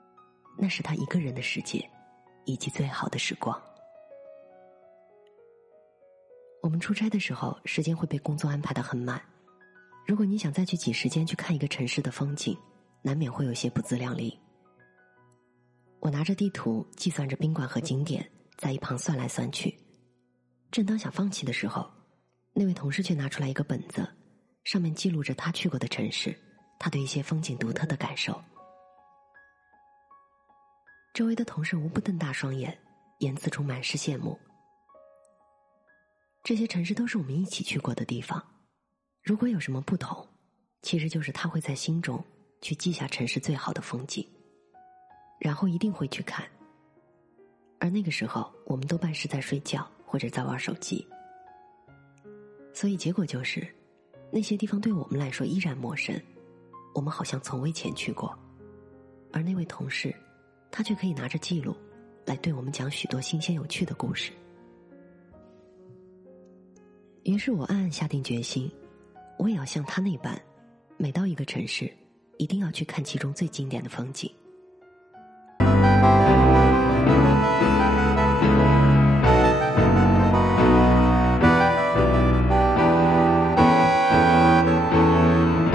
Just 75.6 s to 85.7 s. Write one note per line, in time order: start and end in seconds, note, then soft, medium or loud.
75.60 76.22 G1 medium
75.60 76.23 G1 loud
75.60 76.23 G2 medium
75.60 76.22 E3 medium
75.60 76.22 B3 medium
75.60 76.23 C4 medium
75.60 76.24 G4 medium
75.60 75.95 B4 loud
75.66 75.73 E5 loud
75.83 76.01 G5 loud
76.02 77.05 E4 medium
76.02 77.05 G4 medium
76.02 76.19 C5 loud
76.19 76.35 D5 loud
76.24 77.00 C2 loud
76.24 76.81 C2 loud
76.24 77.03 C3 medium
76.24 77.02 E3 medium
76.24 77.03 B3 medium
76.24 77.04 C4 medium
76.28 77.04 G4 medium
76.36 76.44 C5 medium
76.54 76.71 B4 loud
76.73 76.89 C5 medium
76.81 77.07 B1 medium
76.87 76.94 A#1 medium
76.87 77.06 D5 medium
76.95 77.01 B1 medium
77.02 77.08 C2 medium
77.06 77.29 C#2 medium
77.06 77.30 C#2 loud
77.06 77.30 C#3 medium
77.06 77.30 E3 medium
77.06 77.30 B3 medium
77.06 77.30 C#4 medium
77.06 77.30 A4 medium
77.06 78.12 A4 medium
77.06 78.12 B4 medium
77.06 77.16 E5 loud
77.24 77.33 C#5 loud
77.43 77.62 E5 loud
77.59 78.38 C#2 loud
77.59 78.39 C#2 medium
77.59 78.38 C#3 medium
77.59 78.37 E3 medium
77.59 78.38 B3 medium
77.59 78.39 C#4 medium
77.59 77.80 A5 loud
77.63 78.39 A4 medium
77.79 77.87 G5 medium
77.97 78.14 F#5 loud
78.16 78.33 A4 medium
78.16 78.56 B4 medium
78.16 78.24 E5 loud
78.34 78.44 A4 medium
78.40 79.19 C#2 loud
78.40 79.19 C#3 loud
78.40 79.18 E3 medium
78.40 79.19 B3 medium
78.40 79.19 C#4 medium
78.40 79.20 A4 loud
78.58 79.21 E4 medium
78.58 78.95 B4 medium
79.22 79.46 B1 loud
79.22 79.46 B1 medium
79.22 79.46 B2 loud
79.22 79.46 F#3 medium
79.22 79.46 B3 medium
79.22 79.46 D#4 medium
79.22 79.46 A4 medium
79.22 80.29 A4 medium
79.22 79.77 D#5 medium
79.22 79.42 F#5 loud
79.43 79.51 A5 loud
79.61 79.69 G5 loud
79.75 80.54 F#1 medium
79.75 80.55 F#1 loud
79.75 80.54 F#2 medium
79.75 80.53 F#3 medium
79.75 80.54 B3 medium
79.75 80.55 D#4 medium
79.75 80.55 A4 medium
79.75 79.86 D#5 loud
79.96 80.04 F#5 loud
80.15 80.23 C5 medium
80.15 80.16 D#5 medium
80.23 80.31 D#5 medium
80.32 81.37 D#4 medium
80.32 81.37 F#4 medium
80.32 81.10 B4 medium
80.56 81.36 B1 loud
80.56 81.36 B2 loud
80.56 81.35 F#3 medium
80.56 81.36 B3 medium
80.56 81.36 D#4 medium
80.56 81.37 A4 medium
81.40 81.63 E2 medium
81.40 81.63 E2 loud
81.40 81.64 E3 medium
81.40 81.63 B3 medium
81.40 81.63 D4 medium
81.40 81.63 G4 medium
81.40 81.95 B4 medium
81.40 82.31 D5 medium
81.40 81.60 F#5 loud
81.60 81.68 G5 loud
81.77 81.94 E5 loud
81.93 82.72 B1 loud
81.93 82.72 B1 medium
81.93 82.72 B2 medium
81.93 82.71 E3 medium
81.93 82.72 B3 medium
81.93 82.73 D4 medium
81.93 82.04 B4 medium
81.98 82.73 G4 medium
82.13 82.21 E5 medium
82.32 82.40 D5 medium
82.49 82.76 D4 medium
82.49 82.76 G4 medium
82.49 82.62 B4 medium
82.75 83.53 E2 medium
82.75 83.53 E2 loud
82.75 83.53 E3 loud
82.75 83.53 B3 medium
82.75 83.53 D4 medium
82.75 83.54 D4 medium
82.75 83.54 G4 medium
82.75 83.27 B4 medium
83.56 83.80 E2 loud
83.56 83.80 E2 medium
83.56 83.80 E3 medium
83.56 83.80 B3 medium
83.56 83.80 C#4 medium
83.56 83.80 A4 medium
83.56 84.61 B4 medium
83.56 84.61 C#5 loud
83.56 84.61 G5 loud
84.09 84.88 E2 medium
84.09 84.88 E2 loud
84.09 84.10 E3 medium
84.09 84.88 E3 medium
84.09 84.88 B3 medium
84.09 84.88 C#4 medium
84.09 84.89 A4 medium
84.66 84.92 A4 medium
84.66 84.78 C#5 loud
84.90 85.57 E2 loud
84.90 85.69 E2 loud
84.90 84.91 E3 medium
84.90 85.69 E3 loud
84.90 85.68 B3 medium
84.90 85.69 C#4 medium
84.90 85.70 A4 medium
84.94 85.43 C#5 medium
85.52 85.59 D#2 medium
85.59 85.66 E2 medium
85.66 85.73 F2 medium